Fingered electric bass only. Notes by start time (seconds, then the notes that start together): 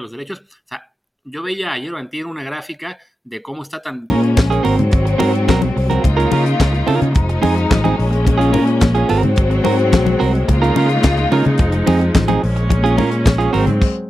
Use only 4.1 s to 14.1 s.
4.10 A#2
4.38 A#1
4.65 G#1
4.79 G#2
4.93 G#1
5.21 G#2
5.49 B1
5.76 C2
6.04 C#2
6.32 C#3
6.60 C#2
6.88 C#3
7.02 C#3
7.16 F1
7.44 F2
7.72 A1
7.99 A#1
8.55 A#2
8.82 A#1
9.11 G#1
9.25 G#2
9.38 G#1
9.66 G#2
9.93 B1
10.21 C2
10.49 C#2
10.76 C#3
11.04 C#2
11.32 C#3
11.46 C#3
11.59 F1
11.88 F2
12.15 A1
12.43 A#1
12.99 A#2
13.26 A#1
13.54 G#1
13.68 G#2